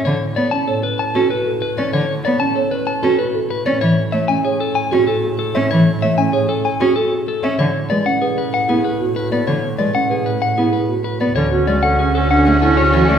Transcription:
X:1
M:6/4
L:1/8
Q:1/4=191
K:Dlyd
V:1 name="Clean electric guitar"
c z d a A B a A B z B d | c z d a A B a A B z B d | c z e g G A g G A z A e | c z e g G A g G A z A e |
c z d f G B f G B z B d | c z d f G B f G B z B d | c z d f G A f G A c A d |]
V:2 name="Marimba"
z2 c C c z2 F B A z c | z2 c C c z2 F B A z c | z2 c C c z2 F z G z c | z2 c C c z2 F A z2 c |
z2 B C B z2 E G F z B | z2 B C B z2 E G F z B | A F z A C A D z E G F z |]
V:3 name="Violin section"
z12 | z12 | z12 | z12 |
z12 | z12 | [CF]12 |]
V:4 name="Oboe"
z12 | z12 | z12 | z12 |
z12 | z12 | C C C C C C C C C C C C |]
V:5 name="Cello"
D, z B, z4 C z3 C | D, z B, z4 C z3 C | E, z A, z4 C z3 C | E, z A, z4 C z3 C |
D, z G, z4 B, z3 B, | D, z G, z4 B, z3 B, | D, z G, z4 A, z2 E, A, |]
V:6 name="Double bass" clef=bass
A,,12- | A,,12 | A,,12- | A,,12 |
A,,12- | A,,12 | D,,12 |]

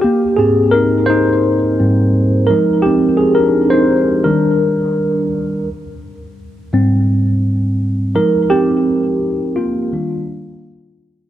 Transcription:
X:1
M:4/4
L:1/16
Q:1/4=85
K:Ablyd
V:1 name="Tine electric piano"
[B,G]2 A2 [EB]2 [Ec]8 B2 | [CG]2 [CA] [DB]2 [Ec]3 B6 z2 | z12 z2 B2 | [CG]6 [B,F]8 z2 |]
V:2 name="Tine electric piano" clef=bass
z2 [A,,CG]6 z2 [A,,G,C]2 z2 [F,A,E]2- | [F,A,E]8 [E,G,D]8 | z6 [A,,G,C]2 z6 [F,A,E]2- | [F,A,E]4 z4 [E,G,D]6 z2 |]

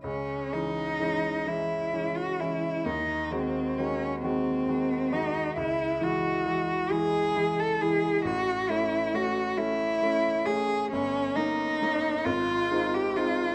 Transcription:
X:1
M:6/8
L:1/16
Q:3/8=45
K:C#m
V:1 name="Cello"
C2 D4 E3 F E2 | D2 ^B,2 C2 B,4 D2 | E2 F4 G3 A G2 | F2 E2 F2 E4 G2 |
[K:Ab] D2 E4 F3 G F2 |]
V:2 name="Grand piano" clef=bass
C,,2 [E,G,C]2 [E,G,C]2 [E,G,C]2 [E,G,C]2 [E,G,C]2 | D,,2 [D,G,F]2 [D,G,F]2 [D,G,F]2 [D,G,F]2 [D,G,F]2 | C,,2 [E,G,E]2 [E,G,E]2 [E,G,E]2 [E,G,E]2 [E,G,E]2 | A,,,2 [A,C]2 [A,C]2 [A,C]2 [A,C]2 [A,C]2 |
[K:Ab] G,,,2 [B,DE]2 [B,DE]2 A,,,2 [A,CE]2 [A,CE]2 |]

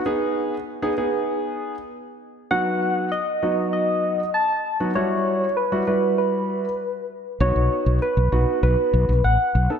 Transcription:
X:1
M:4/4
L:1/16
Q:1/4=98
K:Bmix
V:1 name="Soft synth lead"
z16 | f4 d4 d4 a3 z | c4 B2 B2 B6 z2 | c4 B4 B4 f3 z |]
V:2 name="Grand piano"
[B,DG]3 z2 [B,DG] [B,DG]4- [B,DG] z4 z | [F,B,DF]4 z2 [F,B,DF]4- [F,B,DF] z4 [F,B,DF] | [=G,EF]3 z2 [G,EF] [G,EF]4- [G,EF] z4 z | [B,DF]4 z2 [B,DF]4- [B,DF] z4 [B,DA] |]
V:3 name="Fretless electric bass" clef=bass
z16 | z16 | z16 | B,,, B,,, z B,,, z B,,, B,,, z B,,, z B,,, B,,, A,,, z B,,, z |]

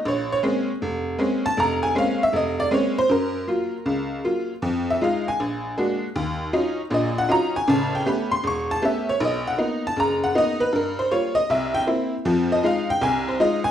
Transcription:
X:1
M:4/4
L:1/8
Q:"Swing" 1/4=157
K:Bbm
V:1 name="Honky-tonk piano"
d d z4 z =a | b a f =e _e =d _d c | B6 z2 | z =e f a3 z2 |
z4 e g b a | =a =g =b c' ^c' a =e ^c | ^d ^f z =a ^a f d =B | B c d e =e =g z2 |
z e f =g a c e a |]
V:2 name="Honky-tonk piano"
B,,,2 [A,B,CD] z F,,,2 [A,B,CD] z | F,,,2 [A,B,CD] z F,,,2 [A,B,CD] z | G,,2 [G,B,F] z D,,2 [G,B,F] z | F,,2 [A,EF] z B,,,2 [A,B,=D^F] z |
E,,2 [G,DEF] z [B,,,B,,]2 [G,DEF] z | [=A,,,^C,]2 [=A,=B,^C=G] z =E,,,2 [A,B,CG] z | =B,,,2 [^A,=B,^D] z ^F,,,2 [A,B,D] z | =G,,2 [=G,B,F] z C,,2 [B,C=E] z |
[F,,F,]2 [A,EF] z C,,2 [A,EF] z |]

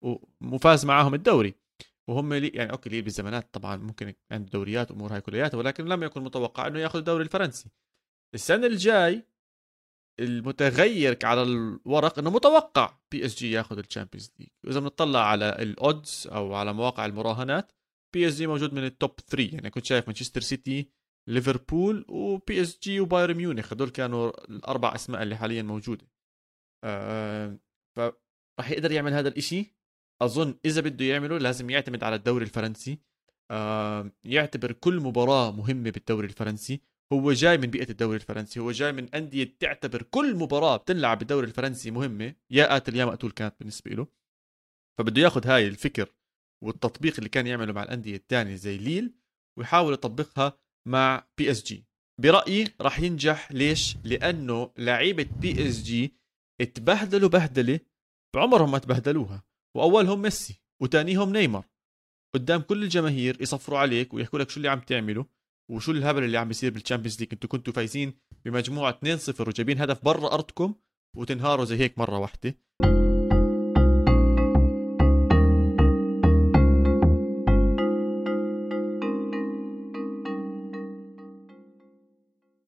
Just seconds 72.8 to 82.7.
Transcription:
X:1
M:4/4
L:1/16
Q:"Swing 16ths" 1/4=97
K:Fm
V:1 name="Marimba"
[A,EFc]3 [A,EFc]3 [A,EFc]2 [A,DEc]2 [A,DEc] z3 [A,DEc]2 | [G,DEB]3 [G,DEB]3 [G,DEB]2 [A,DFc]2 [A,DFc] z3 [A,DFc]2 | [A,EFc]3 [A,EFc]3 [A,EFc]2 [A,CDEB]2 [A,CDEB] z3 [A,CDEB]2 | [G,DEB]3 [G,DEB]3 [G,DEB]2 [A,DFc]2 [A,DFc] z3 [A,DFc]2 |]
V:2 name="Log drum bass" clef=bass
F,,,3 F,,, z2 C,,2 B,,,3 C,, z2 D,,2 | E,,3 D,, z2 E,,2 D,,3 E,, z2 G,,,2 | z16 | z16 |]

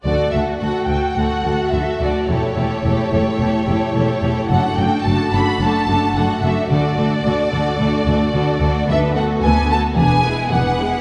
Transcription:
X:1
M:4/4
L:1/8
Q:1/4=109
K:D
V:1 name="Violin section"
d e f g f2 e d | c8 | f g a b a2 f e | d8 |
[K:Bdor] e f g a g2 f2 |]
V:2 name="Violin section"
[FA] [FA] [FA] [FA] [FA] [FA] [FA] [FA] | [GA] [GA] [GA] [GA] [GA] [GA] [GA] [GA] | [FA] [FA] [FA] [FA] [FA] [FA] [FA] [FA] | [FA] [FA] [FA] [FA] [FA] [FA] [FA] [FA] |
[K:Bdor] [AB] [FA] [AB] [FA] [GB] [EG] [GB] [EG] |]
V:3 name="Viola section"
[A,F] [A,F] [A,F] [A,F] [A,F] [A,F] [A,F] [A,F] | [A,E] [A,E] [A,E] [A,E] [A,E] [A,E] [A,E] [A,E] | [A,D] [A,D] [A,D] [A,D] [A,D] [A,D] [A,D] [A,D] | [A,D] [A,D] [A,D] [A,D] [A,D] [A,D] [A,D] [A,D] |
[K:Bdor] [B,D] [A,B,] [B,D] [A,B,] [B,D] [G,B,] [B,D] [G,B,] |]
V:4 name="Cello section" clef=bass
D,, D,, D,, D,, D,, D,, D,, D,, | E,, E,, E,, E,, E,, E,, E,, E,, | F,, F,, F,, F,, F,, F,, F,, F,, | D,, D,, D,, D,, D,, D,, D,, D,, |
[K:Bdor] D,,2 D,,2 E,,2 E,,2 |]
V:5 name="Double bass section" clef=bass
D,, D,, D,, D,, D,, D,, D,, D,, | E,,, E,,, E,,, E,,, E,,, E,,, E,,, E,,, | F,,, F,,, F,,, F,,, F,,, F,,, F,,, F,,, | D,, D,, D,, D,, D,, D,, D,, D,, |
[K:Bdor] D,,2 D,,2 E,,,2 E,,,2 |]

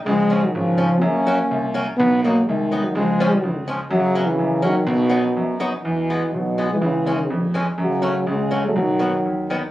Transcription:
X:1
M:2/4
L:1/16
Q:1/4=124
K:B
V:1 name="Steel-string acoustic guitar" clef=bass
z2 [^E,G,C]2 z2 [E,G,C]2 | z2 [F,A,C]2 z2 [F,A,C]2 | z2 [F,B,D]2 z2 [F,B,D]2 | z2 [^E,G,C]2 z2 [E,G,C]2 |
z2 [F,B,C]2 z2 [F,A,C]2 | z2 [F,B,D]2 z2 [F,B,D]2 | [K:E] z2 [E,G,B,]2 z2 [E,G,B,]2 | z2 [E,G,C]2 z2 [E,G,C]2 |
z2 [F,A,C]2 z2 [F,A,C]2 | z2 [D,F,B,]2 z2 [D,F,B,]2 |]
V:2 name="Euphonium" clef=bass
G,3 F, ^E,4 | C6 z2 | B,2 A,2 G,3 F, | G,6 z2 |
F,3 E,3 F,2 | B,,6 z2 | [K:E] E,4 F,3 G, | E,6 z2 |
F,4 G,3 A, | F,6 z2 |]
V:3 name="Euphonium" clef=bass
^E,3 D, C,4 | A,6 z2 | F,2 F,2 D,3 D, | ^E,6 z2 |
C,3 C,3 D,2 | F,,6 z2 | [K:E] B,,4 B,,3 E, | C,6 z2 |
C,4 C,3 F, | D,6 z2 |]
V:4 name="Grand piano" clef=bass
C,,4 G,,,4 | F,,4 =C,,4 | B,,,4 =C,,4 | C,,4 C,,4 |
F,,4 F,,4 | B,,,4 F,,4 | [K:E] E,,4 B,,,4 | C,,4 =F,,4 |
F,,4 C,,4 | B,,,4 D,,4 |]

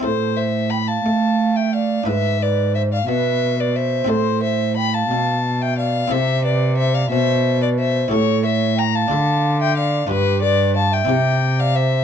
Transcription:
X:1
M:6/8
L:1/16
Q:3/8=60
K:Am
V:1 name="Violin"
c2 e2 b a4 g f2 | e2 d2 e f e3 d e2 | c2 e2 b a4 g f2 | e2 d2 e f e3 d e2 |
^c2 e2 _b a4 g f2 | B2 d2 a g4 f e2 |]
V:2 name="Flute"
A2 c2 g f4 e d2 | B2 B2 c d B3 B c2 | A2 c2 g f4 e d2 | c2 B2 c d c3 B c2 |
A2 ^c2 g f4 e d2 | G2 B2 f e4 d c2 |]
V:3 name="Harpsichord"
[CEA]12 | [DEB]12 | [CEA]12 | [CEA]12 |
[EGA]6 [DFA]6 | [DFG]6 [CEG]6 |]
V:4 name="Harpsichord" clef=bass
A,,6 A,6 | ^G,,6 B,,6 | A,,6 B,,6 | C,6 B,,6 |
A,,6 D,6 | G,,6 C,6 |]
V:5 name="Cello" clef=bass
A,,6 A,6 | ^G,,6 B,,6 | A,,6 B,,6 | C,6 B,,6 |
A,,6 D,6 | G,,6 C,6 |]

